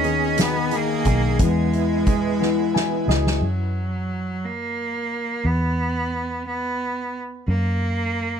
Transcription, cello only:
Already playing: C#4
0.41 B3
0.76 A#3
1.42 G#3
3.43 F#3
4.45 A#3
5.46 B3
6.47 B3
7.48 A#3

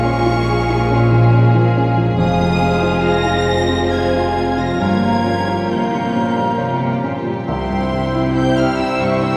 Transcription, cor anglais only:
Already playing: F5
2.19 F5
3.92 F5
4.80 F5
5.69 F5
7.46 E5
8.36 E5
9.23 E5

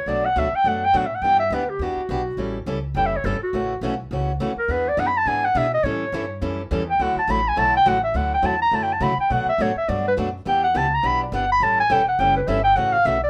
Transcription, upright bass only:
0.06 B1
0.36 D2
0.53 muted upright bass stroke
0.64 F#2
0.94 A2
1.22 G2
1.50 D2
1.79 E2
1.96 muted upright bass stroke
2.09 B1
2.37 A1
2.66 C#2
2.95 F#1
3.24 G1
3.41 muted upright bass stroke
3.53 A1
3.81 B1
4.11 C#2
4.40 D#2
4.56 muted upright bass stroke
4.68 E2
4.97 F#2
5.26 G#2
5.55 B2
5.83 A2
6.12 G2
6.42 F#2
6.71 E2
6.99 D2
7.16 muted upright bass stroke
7.27 A1
7.57 B1
7.86 A1
8.14 D2
8.43 E2
8.71 F#2
9.01 C#3
9.18 muted upright bass stroke
9.30 B2
9.46 muted upright bass stroke
9.58 A2
9.76 muted upright bass stroke
9.89 G2
10.18 F#2
10.46 E2
10.75 C#2
11.03 B1
11.32 G1
11.60 A1
11.90 E1
12.19 F#1
12.48 G1
12.77 A1
13.05 B1

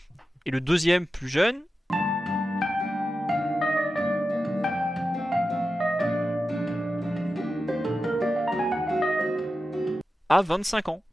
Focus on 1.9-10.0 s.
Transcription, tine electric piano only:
1.93 A5
2.62 G5
3.29 F5
3.61 D#5
3.77 D5
3.96 D5
4.64 G5
5.32 F5
5.80 D#5
5.99 D5
7.68 C5
7.85 A4
8.04 A#4
8.22 D5
8.36 F5
8.48 A#5
8.59 G#5
8.72 F#5
8.87 F5
9.02 D#5
9.19 C5

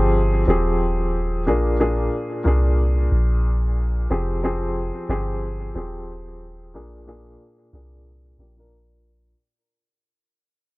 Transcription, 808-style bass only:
Already playing: G1
0.47 D#1
1.47 A#1
2.46 C2
3.12 A#1
4.11 F1
5.09 G1
5.75 D#1
6.74 A#1
7.73 C2
8.39 A#1

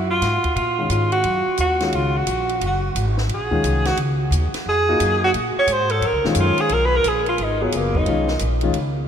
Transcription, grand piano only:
0.79 D#3 G#3 C#4 F4
1.80 D#3 G#3 C#4 F4
3.51 D#3 G#3 C#4 F4
4.89 A#3 D#4 F4 F#4
6.25 D#3 G#3 C#4 F4
7.62 F#3 B3 F4 G#4
8.07 D#3 G#3 C#4 F4
8.63 D#3 G#3 C#4 F4

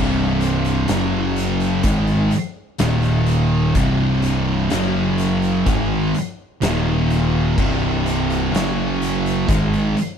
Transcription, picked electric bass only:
Already playing: C1
0.89 F#1
1.84 G#1
2.80 D#1
3.76 C1
4.72 F#1
5.67 G#1
6.62 D#1
7.58 C1
8.52 F#1
9.49 G#1

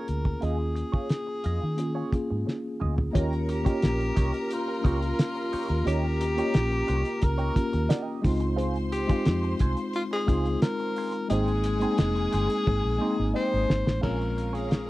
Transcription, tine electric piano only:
Already playing: A#3 C#4 F4 G#4
0.40 A#3 C#4 F4 G#4
1.77 A#3 C#4 F4 G#4
2.11 A#3 C#4 F4 G#4
3.12 A#3 C#4 F4 G4
3.63 A#3 C#4 F4 G4
4.81 A#3 C#4 F4 G4
5.84 A#3 C#4 F4 G4
6.36 A#3 C#4 F4 G4
7.55 A#3 C#4 F4 G4
8.22 G#3 C4 D#4 F4
9.08 G#3 C4 D#4 F4
10.27 G#3 C4 D#4 F4
11.28 G#3 A#3 C4 D#4
11.80 G#3 A#3 C4 D#4
12.98 G#3 A#3 C4 D#4
14.01 G#3 C4 C#4 F4

